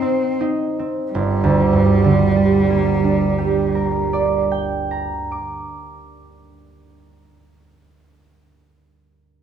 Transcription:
Already playing: D#3 G3 C4 D#4
0.02 C4
0.41 D#4
0.79 C4
1.12 G1 G3
1.44 D2
1.73 G2
2.04 D3
2.36 G3
2.70 A#3
3.04 D4
3.38 G4
3.75 A#4
4.13 D5
4.51 G5
4.91 A#5
5.32 D6

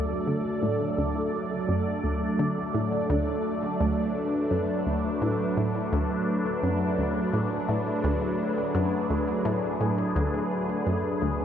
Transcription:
Already playing: D2 F#3 A3 D4 A4 D5
0.27 D3
0.63 A2
0.98 D2
1.69 F#2
2.04 D2
2.39 D3
2.74 A2
3.10 D2
3.80 D2 B4
4.51 F#2
4.87 D2
5.22 A2
5.57 A2
5.93 D2
6.43 G#4
6.63 F#2
6.98 D2
7.33 A2
7.69 A2
8.04 D2
8.75 F#2
9.10 D2
9.45 A2
9.81 A2
10.16 D2
10.86 F#2
11.22 D2

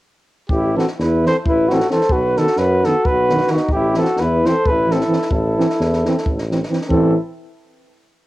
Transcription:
0.49 A1 G4, kick
0.54 E4
0.76 E3 C4 F#4 A4, snare
0.87 snare
0.99 E2 E4 B4, snare
1.25 E3 C4 A4 C5, snare
1.45 A1 E4 B4, kick
1.68 E3 C4 F#4, snare
1.73 A4
1.80 snare
1.89 E3 C4 A4 C5, snare
2.01 snare
2.09 B1 F#4 B4, kick
2.37 D#3 B3 F#4 A4, snare
2.47 snare
2.56 F#2 F#4 B4, snare
2.84 D#3 B3 A4, snare
2.89 F#4
3.05 B1 B4, kick
3.09 F#4
3.29 D#3 B3, snare
3.37 snare
3.47 D#3 F#4, snare
3.52 B3 D#4
3.57 snare
3.69 A1 G4, kick
3.75 E4
3.94 E3 C4 A4, snare
4.02 F#4, snare
4.16 E2 B4, snare
4.23 E4
4.44 E3 C4 C5, snare
4.50 A4
4.65 A1 B4, kick
4.71 E4
4.88 E3 A4, snare
4.92 C4 E4
5.00 snare
5.08 E3 C4
5.12 snare
5.21 snare
5.31 A1 E4 A4, kick
5.57 E3 C4, snare
5.70 snare
5.80 E2, snare
5.93 snare
6.05 E3 C4, snare
6.18 snare
6.26 A1, kick
6.38 snare
6.51 E3 C4, snare
6.63 snare
6.70 E3 C4, snare
6.81 snare
6.88 A1 E3 C4 A4, kick
6.95 E4

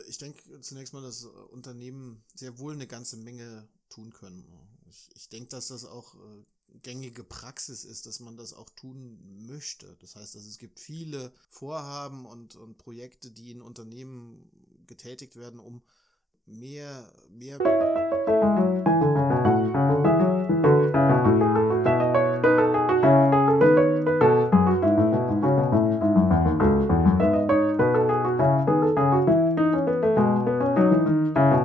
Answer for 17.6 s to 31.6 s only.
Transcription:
17.65 E4 C#5
17.81 D#5
17.96 E5
18.12 C#5
18.27 A3 E4 E5
18.42 G#3
18.56 F#3
18.86 E3 G#5
19.01 D3
19.15 C#3
19.30 B2
19.45 A2 F#4 F#5
19.74 C#3
19.89 D3
20.04 E3 G#4 E5
20.19 F#3
20.49 E3
20.64 D3 F#4 B4
20.94 C#3 E4
21.09 B2
21.24 A2 F#4
21.41 G#4
21.55 A4
21.70 F#4
21.85 B2 E4 E5
22.00 D#5
22.14 C#5
22.44 D#4 B4
22.58 A4
22.74 G#4
22.89 F#4
23.03 C#3 C#4 E4
23.32 G#4
23.48 A4
23.61 D#3 B3 B4
23.77 C#5
24.06 B4
24.21 B2 A4
24.52 F#2 G#4
24.67 F#4
24.82 G#2 E4
24.97 A2
25.13 B2
25.28 G#2
25.43 C#3 C#4 F#4
25.58 B2
25.72 A2 E4
26.01 G#2 E4
26.16 F#2
26.31 E2
26.45 D#2
26.60 C#2 F#4 A4
26.89 E2
27.05 F#2
27.20 G#2 B3 E5
27.33 D#5
27.49 D#4 C#5
27.79 B2 B4
27.94 A4
28.09 G#4
28.25 F#4
28.39 C#3 C#4 E4
28.67 D#3 B3 G#4
28.82 A4
28.97 C#3 G#4
29.12 F#4
29.27 E3 E4
29.57 D#4
29.73 C#4
29.87 B3
30.03 A3
30.17 B2 G#3
30.47 B3
30.60 C#4
30.76 F#3 D#4
30.91 E3
31.06 D#3
31.36 C#3 E4
31.51 B2

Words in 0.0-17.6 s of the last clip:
ich denke zunächst mal, dass äh, Unternehmen sehr wohl eine ganze Menge tun können. Ich, ich denke, dass das auch äh, gängige Praxis ist, dass man das auch tun möchte. Das heißt, dass es gibt viele Vorhaben und, und Projekte, die in Unternehmen getätigt werden, um mehr, mehr